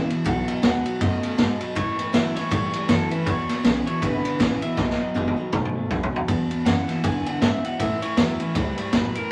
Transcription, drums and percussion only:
0.10 ride medium
0.25 kick loud
0.25 ride medium
0.48 ride medium
0.63 snare loud
0.63 ride medium
0.86 ride medium
1.01 kick loud
1.01 snare soft
1.01 ride medium
1.23 ride medium
1.38 kick medium
1.38 snare loud
1.38 ride medium
1.61 ride medium
1.76 kick loud
1.76 ride medium
1.99 ride medium
2.14 snare loud
2.14 ride medium
2.36 snare soft
2.36 ride medium
2.51 kick loud
2.51 ride medium
2.73 ride medium
2.89 kick medium
2.89 snare loud
2.89 ride loud
3.11 ride medium
3.27 kick loud
3.27 ride medium
3.49 snare soft
3.49 ride medium
3.64 snare loud
3.64 ride medium
3.87 ride medium
4.02 kick loud
4.02 ride medium
4.25 ride medium
4.40 kick medium
4.40 snare loud
4.40 ride medium
4.62 ride medium
4.77 kick loud
4.77 snare medium
4.90 snare medium
5.15 high tom medium
5.28 high tom medium
5.53 kick loud
5.53 mid tom medium
5.65 mid tom medium
5.91 kick medium
5.91 floor tom medium
6.03 floor tom loud
6.16 floor tom loud
6.28 kick loud
6.28 ride medium
6.51 ride medium
6.66 snare loud
6.66 ride medium
6.89 snare soft
6.89 ride medium
7.04 kick loud
7.04 ride medium
7.26 ride medium
7.42 kick medium
7.42 snare loud
7.42 ride medium
7.64 ride medium
7.80 kick loud
7.80 ride medium
8.02 ride medium
8.17 snare loud
8.17 ride medium
8.40 ride medium
8.55 kick loud
8.55 snare soft
8.55 ride medium
8.78 ride medium
8.93 kick medium
8.93 snare loud
8.93 ride medium
9.15 ride medium

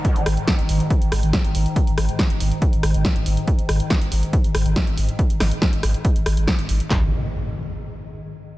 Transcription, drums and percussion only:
0.05 kick loud
0.05 closed hi-hat medium
0.16 closed hi-hat soft
0.26 cross-stick loud
0.26 open hi-hat loud
0.37 closed hi-hat soft
0.48 kick loud
0.48 snare loud
0.48 closed hi-hat medium
0.59 closed hi-hat medium
0.69 open hi-hat loud
0.80 closed hi-hat medium
0.90 kick loud
0.90 closed hi-hat medium
1.02 closed hi-hat soft
1.12 cross-stick loud
1.12 open hi-hat loud
1.23 closed hi-hat medium
1.33 kick loud
1.33 snare loud
1.33 closed hi-hat medium
1.44 closed hi-hat medium
1.55 open hi-hat loud
1.66 closed hi-hat soft
1.76 kick loud
1.76 closed hi-hat medium
1.87 closed hi-hat medium
1.98 cross-stick medium
1.98 open hi-hat loud
2.09 closed hi-hat soft
2.19 kick loud
2.19 snare loud
2.19 closed hi-hat medium
2.30 closed hi-hat medium
2.40 open hi-hat loud
2.52 closed hi-hat soft
2.62 kick loud
2.62 closed hi-hat medium
2.73 closed hi-hat soft
2.83 cross-stick medium
2.83 open hi-hat loud
2.94 closed hi-hat soft
3.05 kick loud
3.05 snare loud
3.05 closed hi-hat medium
3.16 closed hi-hat medium
3.26 open hi-hat loud
3.37 closed hi-hat soft
3.48 kick loud
3.48 closed hi-hat medium
3.59 closed hi-hat medium
3.69 cross-stick medium
3.69 open hi-hat loud
3.80 closed hi-hat medium
3.90 kick loud
3.90 snare loud
3.90 closed hi-hat medium
4.01 closed hi-hat medium
4.12 open hi-hat loud
4.23 closed hi-hat medium
4.33 kick loud
4.33 closed hi-hat medium
4.44 closed hi-hat soft
4.55 cross-stick medium
4.55 open hi-hat loud
4.66 closed hi-hat medium
4.76 kick loud
4.76 snare loud
4.76 closed hi-hat medium
4.87 closed hi-hat medium
4.97 open hi-hat loud
5.09 closed hi-hat medium
5.19 kick loud
5.19 closed hi-hat medium
5.30 closed hi-hat medium
5.40 cross-stick medium
5.40 snare medium
5.40 open hi-hat loud
5.51 closed hi-hat medium
5.62 kick loud
5.62 snare loud
5.62 closed hi-hat medium
5.73 closed hi-hat medium
5.83 cross-stick medium
5.83 open hi-hat loud
5.94 closed hi-hat medium
6.05 kick loud
6.05 closed hi-hat medium
6.16 closed hi-hat soft
6.26 cross-stick medium
6.26 open hi-hat loud
6.37 closed hi-hat medium
6.48 kick loud
6.48 cross-stick medium
6.48 snare loud
6.48 closed hi-hat medium
6.59 closed hi-hat medium
6.69 open hi-hat loud
6.80 closed hi-hat medium
6.90 kick loud
6.90 snare loud
6.90 clap medium

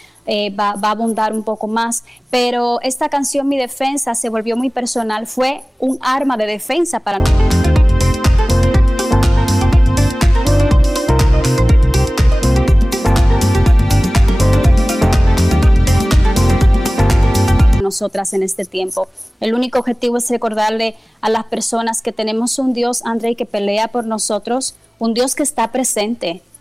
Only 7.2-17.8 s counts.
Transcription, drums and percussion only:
7.26 kick loud
7.26 clap loud
7.26 closed hi-hat medium
7.51 clap soft
7.51 open hi-hat loud
7.64 closed hi-hat soft
7.76 kick loud
7.76 closed hi-hat medium
7.89 closed hi-hat soft
8.01 open hi-hat loud
8.14 closed hi-hat soft
8.25 kick loud
8.25 clap loud
8.25 closed hi-hat medium
8.38 closed hi-hat soft
8.50 open hi-hat loud
8.63 closed hi-hat soft
8.74 kick loud
8.74 closed hi-hat medium
8.88 closed hi-hat soft
8.99 open hi-hat loud
9.12 closed hi-hat soft
9.23 kick loud
9.23 clap loud
9.23 closed hi-hat medium
9.48 open hi-hat loud
9.61 closed hi-hat soft
9.73 kick loud
9.73 closed hi-hat medium
9.86 closed hi-hat soft
9.97 open hi-hat loud
10.10 closed hi-hat soft
10.22 kick loud
10.22 clap loud
10.22 closed hi-hat medium
10.35 closed hi-hat soft
10.47 open hi-hat loud
10.60 closed hi-hat soft
10.71 kick loud
10.71 closed hi-hat medium
10.84 open hi-hat medium
10.96 open hi-hat loud
11.09 closed hi-hat soft
11.20 kick loud
11.20 clap loud
11.20 closed hi-hat medium
11.45 clap soft
11.45 open hi-hat loud
11.58 closed hi-hat soft
11.69 kick loud
11.69 closed hi-hat medium
11.83 closed hi-hat soft
11.94 open hi-hat loud
12.07 closed hi-hat soft
12.18 kick loud
12.18 clap loud
12.18 closed hi-hat medium
12.32 closed hi-hat soft
12.43 open hi-hat loud
12.56 closed hi-hat soft
12.68 kick loud
12.68 closed hi-hat medium
12.68 shaker soft
12.81 closed hi-hat soft
12.81 high conga medium
12.92 open hi-hat loud
12.92 muted conga medium
12.92 shaker medium
13.06 closed hi-hat soft
13.06 shaker medium
13.17 kick loud
13.17 clap loud
13.17 closed hi-hat medium
13.17 shaker soft
13.41 open hi-hat loud
13.41 muted conga medium
13.41 shaker medium
13.55 closed hi-hat soft
13.55 shaker soft
13.66 kick loud
13.66 closed hi-hat medium
13.66 shaker soft
13.79 closed hi-hat soft
13.79 muted conga soft
13.90 open hi-hat loud
13.90 shaker medium
14.03 closed hi-hat soft
14.03 low conga medium
14.03 shaker soft
14.15 kick loud
14.15 clap loud
14.15 closed hi-hat medium
14.15 shaker soft
14.28 closed hi-hat soft
14.28 muted conga medium
14.28 low conga medium
14.40 open hi-hat loud
14.40 shaker medium
14.53 closed hi-hat soft
14.53 shaker medium
14.64 kick loud
14.64 closed hi-hat medium
14.64 muted conga medium
14.64 shaker soft
14.77 open hi-hat medium
14.77 high conga medium
14.89 open hi-hat medium
14.89 shaker medium
15.02 closed hi-hat soft
15.02 low conga medium
15.02 shaker medium
15.13 kick loud
15.13 clap loud
15.13 closed hi-hat medium
15.13 muted conga medium
15.13 shaker soft
15.38 clap soft
15.38 open hi-hat loud
15.38 shaker medium
15.51 closed hi-hat soft
15.51 muted conga soft
15.51 low conga medium
15.51 shaker medium
15.63 kick loud
15.63 closed hi-hat medium
15.63 shaker soft
15.76 closed hi-hat soft
15.87 open hi-hat loud
15.87 shaker medium
16.00 closed hi-hat soft
16.00 muted conga medium
16.00 shaker soft
16.11 kick loud
16.11 clap loud
16.11 closed hi-hat medium
16.11 shaker soft
16.25 closed hi-hat soft
16.36 open hi-hat loud
16.36 muted conga soft
16.36 shaker medium
16.49 closed hi-hat soft
16.49 low conga medium
16.49 shaker soft
16.61 kick loud
16.61 closed hi-hat medium
16.61 shaker soft
16.74 closed hi-hat soft
16.74 high conga medium
16.86 open hi-hat loud
16.86 muted conga medium
16.86 shaker loud
16.99 closed hi-hat medium
16.99 shaker medium
17.10 kick loud
17.10 clap loud
17.10 closed hi-hat medium
17.10 shaker soft
17.23 muted conga soft
17.35 open hi-hat loud
17.35 shaker loud
17.48 closed hi-hat medium
17.48 shaker medium
17.59 kick loud
17.59 closed hi-hat medium
17.59 shaker soft
17.73 closed hi-hat soft
17.73 muted conga medium

